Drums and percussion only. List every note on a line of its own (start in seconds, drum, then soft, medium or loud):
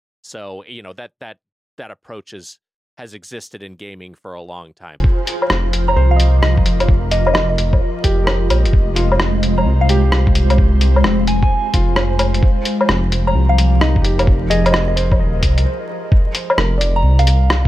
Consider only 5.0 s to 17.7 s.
5.04 kick loud
5.27 closed hi-hat medium
5.42 low woodblock medium
5.50 cross-stick loud
5.73 closed hi-hat medium
5.88 low woodblock soft
6.20 closed hi-hat medium
6.43 cross-stick loud
6.57 kick loud
6.66 closed hi-hat medium
6.80 closed hi-hat soft
6.80 low woodblock soft
6.89 kick loud
7.11 closed hi-hat soft
7.27 low woodblock medium
7.35 cross-stick loud
7.58 closed hi-hat medium
7.73 kick loud
7.73 low woodblock soft
8.04 kick medium
8.04 closed hi-hat soft
8.27 cross-stick loud
8.27 low woodblock medium
8.50 closed hi-hat medium
8.50 low woodblock medium
8.65 closed hi-hat soft
8.73 kick loud
8.96 closed hi-hat soft
9.12 low woodblock medium
9.20 cross-stick loud
9.43 closed hi-hat soft
9.58 low woodblock soft
9.89 closed hi-hat soft
10.12 cross-stick loud
10.27 kick loud
10.35 closed hi-hat medium
10.50 closed hi-hat soft
10.50 low woodblock medium
10.58 kick loud
10.81 closed hi-hat soft
10.96 low woodblock medium
11.04 cross-stick loud
11.27 closed hi-hat medium
11.42 kick loud
11.74 kick medium
11.74 closed hi-hat soft
11.96 cross-stick loud
11.96 low woodblock medium
12.19 closed hi-hat medium
12.19 low woodblock medium
12.34 closed hi-hat soft
12.43 kick loud
12.65 closed hi-hat medium
12.81 low woodblock medium
12.89 cross-stick loud
13.12 closed hi-hat medium
13.27 low woodblock soft
13.58 closed hi-hat medium
13.81 cross-stick loud
13.96 kick loud
14.05 closed hi-hat medium
14.19 closed hi-hat soft
14.19 low woodblock medium
14.27 kick loud
14.51 closed hi-hat medium
14.66 closed hi-hat soft
14.66 low woodblock medium
14.74 cross-stick loud
14.97 closed hi-hat medium
15.11 kick medium
15.11 low woodblock soft
15.43 kick medium
15.43 closed hi-hat medium
15.58 closed hi-hat soft
16.12 kick loud
16.35 closed hi-hat medium
16.50 low woodblock medium
16.58 cross-stick loud
16.81 closed hi-hat medium
17.19 closed hi-hat soft
17.27 closed hi-hat medium
17.50 cross-stick loud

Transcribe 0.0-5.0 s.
So you know that that that approach is has existed in gaming for a long time.